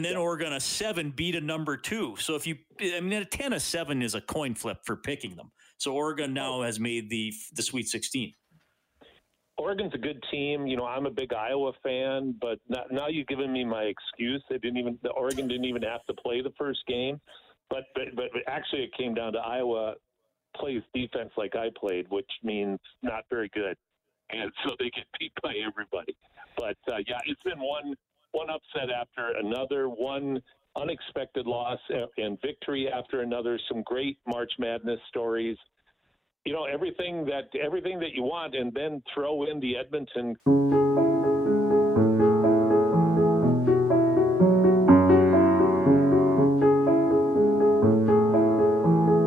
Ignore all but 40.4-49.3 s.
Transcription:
\new Staff \with { instrumentName = "Upright piano" } { \time 3/4 \key cis \minor \tempo 4 = 122 << { r8 gis'4 r4. | r8 gis'4 r4. | r8 fis'4 r4. | r8 fis'4 r4. |
r8 gis'4 r4. | r8 gis'4 r4. | } \\ { cis4 e'8 gis'8 gis8 gis'8 | a,4 e'8 gis'8 e8 gis'8 | b,4 e'8 fis'8 fis8 fis'8 | fis,4 e'8 fis'8 cis8 fis'8 |
cis4 e'8 gis'8 gis8 gis'8 | a,4 e'8 gis'8 e8 gis'8 | } >> }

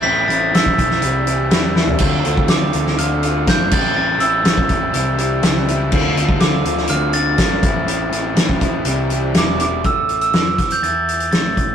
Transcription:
<<
  \new Staff \with { instrumentName = "Glockenspiel" } { \time 4/4 \key a \minor \tempo 4 = 122 b'''8 a'''8 e'''4. r4. | r4 d'''4 f'''4 g'''8 a'''8 | a'''8 e'''2 r4. | r4 d'''4 f'''8 a'''4.~ |
a'''2. d'''8 d'''8 | e'''8. e'''4 g'''16 a'''4 a'''4 | }
  \new Staff \with { instrumentName = "Clean electric guitar" } { \time 4/4 \key a \minor <a, e b c' e'>8 <a, e b c' e'>8 <a, e b c' e'>8 <a, e b c' e'>8 <c e g c' e'>8 <c e g c' e'>8 <c e g c' e'>8 <c e g c' e'>8 | <d a c' f'>8 <d a c' f'>8 <d a c' f'>8 <d a c' f'>8 <d a c' f'>8 <d a c' f'>8 <d a c' f'>8 <a, e b c' e'>8 | <a, e b c' e'>8 <a, e b c' e'>8 <a, e b c' e'>8 <a, e b c' e'>8 <c e g c' e'>8 <c e g c' e'>8 <c e g c' e'>8 <c e g c' e'>8 | <d a c' f'>8 <d a c' f'>8 <d a c' f'>8 <d a c' f'>8 <d a c' f'>8 <d a c' f'>8 <d a c' f'>8 <a, e b c' e'>8 |
<a, e b c' e'>8 <a, e b c' e'>8 <a, e b c' e'>8 <a, e b c' e'>8 <c e g c' e'>8 <c e g c' e'>8 <e, b, e g b e'>8 <e, b, e g b e'>8 | <a, a>4 <f f'>8 r8 <e e'>4 <a, a>4 | }
  \new Staff \with { instrumentName = "Overdriven electric guitar" } { \time 4/4 \key a \minor <a, e a c' e'>8 <a, e a c' e'>8 <a, e a c' e'>8 <a, e a c' e'>8 <c e g c' e'>8 <c e g c' e'>8 <c e g c' e'>8 <c e g c' e'>8 | <d a d' f'>8 <d a d' f'>8 <d a d' f'>8 <d a d' f'>8 <d a d' f'>8 <d a d' f'>8 <d a d' f'>8 <a, e a c' e'>8 | <a, e a c' e'>8 <a, e a c' e'>8 <a, e a c' e'>8 <a, e a c' e'>8 <c e g c' e'>8 <c e g c' e'>8 <c e g c' e'>8 <c e g c' e'>8 | <d a d' f'>8 <d a d' f'>8 <d a d' f'>8 <d a d' f'>8 <d a d' f'>8 <d a d' f'>8 <d a d' f'>8 <a, e a c' e'>8 |
<a, e a c' e'>8 <a, e a c' e'>8 <a, e a c' e'>8 <a, e a c' e'>8 <c e g c' e'>8 <c e g c' e'>8 <e, b, e g b e'>8 <e, b, e g b e'>8 | r1 | }
  \new Staff \with { instrumentName = "Picked electric bass" } { \clef bass \time 4/4 \key a \minor a,,8 a,,8 a,,8 b,,8 c,4 e,4 | d,8 d,8 d,8 d,8 d,4 r8 a,,8 | a,,8 a,,8 a,,8 a,,8 c,4 cis,4 | d,8 d,8 d,8 d,8 d,4 gis,,8 a,,8 |
a,,8 a,,8 a,,8 a,,8 c,4 e,,4 | a,,4 f,8 r8 e,4 a,,4 | }
  \new DrumStaff \with { instrumentName = "Drums" } \drummode { \time 4/4 r8 hh8 <hh sn>16 bd16 <hh bd>16 sn16 hh8 hh8 <hh sn>8 sn16 tomfh16 | <cymc bd>8 hh16 bd16 <hh sn>8 hh16 sn16 hh8 hh8 <hh bd sn>8 <cymc bd>8 | r8 hh8 <hh sn>16 bd16 <hh bd>8 hh8 hh8 <hh sn>8 hh8 | <cymc bd>8 hh16 bd16 <hh sn>8 hh16 sn16 hh8 hh8 <hh bd sn>8 <hh bd>8 |
hh8 hh8 <hh sn>16 bd16 <hh bd>8 hh8 hh8 <hh sn>8 hh8 | <hh bd>8 hh16 hh16 <hh sn>8 <hh bd sn>16 hh16 hh8 hh16 hh16 <hh sn>8 <hh bd>8 | }
>>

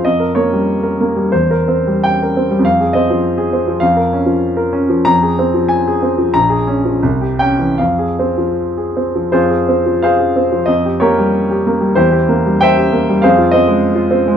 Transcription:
<<
  \new Staff \with { instrumentName = "Grand piano" } { \time 2/4 \key f \minor \tempo 4 = 94 ees''8 des''4 r8 | c''4 g''4 | f''8 ees''4 r8 | f''2 |
bes''4 aes''4 | bes''4. g''8 | f''4. r8 | <f' aes' c''>4 <aes' c'' f''>4 |
ees''8 <g' bes' des''>4 r8 | <e' g' c''>4 <c'' e'' g''>4 | <aes' c'' f''>8 ees''4 r8 | }
  \new Staff \with { instrumentName = "Grand piano" } { \time 2/4 \key f \minor f,16 bes'16 bes16 g8 bes'16 bes16 g16 | e,16 bes'16 c'16 g8 bes'16 c'16 g16 | f,16 aes'16 c'16 f8 aes'16 c'16 f16 | f,16 bes'16 des'16 f8 bes'16 des'16 f16 |
f,16 aes'16 c'16 f8 aes'16 c'16 f16 | bes,,16 aes'16 des'16 f16 c,16 g'16 des'16 e16 | f,16 aes'16 c'16 f8 aes'16 c'16 f16 | f,16 aes'16 c'16 f8 aes'16 c'16 f16 |
f,16 g'16 bes16 g8 g'16 bes16 g16 | e,16 g'16 bes16 g8 g'16 bes16 g16 | f,16 f'16 c'16 aes8 f'16 c'16 aes16 | }
>>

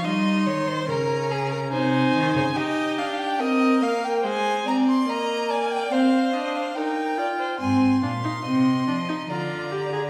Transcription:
<<
  \new Staff \with { instrumentName = "Violin" } { \time 3/4 \key ees \mixolydian \tempo 4 = 71 c'''4 bes''4 aes''4 | ees''8 f''16 g''16 ees''8 f''16 g''16 aes''8 bes''16 c'''16 | bes''8 aes''16 g''16 f''8 ees''16 f''16 g''4 | c'''2 bes''4 | }
  \new Staff \with { instrumentName = "Violin" } { \time 3/4 \key ees \mixolydian ees''8 des''16 c''16 bes'8 aes'16 bes'16 c''4 | g'4 bes'8 bes'8 c''8 d''8 | ees''8 d''8 c''4 bes'8 d''16 c''16 | aes''8 f''8 ees''4 d''4 | }
  \new Staff \with { instrumentName = "Viola" } { \time 3/4 \key ees \mixolydian ees'4 des'4 ees'4 | ees'8 d'8 c'8 bes8 aes8 c'8 | bes4 c'8 d'8 ees'8 f'8 | c'8 d'16 ees'16 c'8 d'16 ees'16 f'8 g'16 aes'16 | }
  \new Staff \with { instrumentName = "Cello" } { \clef bass \time 3/4 \key ees \mixolydian g8 ees8 des4 c8 ees16 des16 | r2. | r2. | aes,8 bes,8 c8 f8 d4 | }
>>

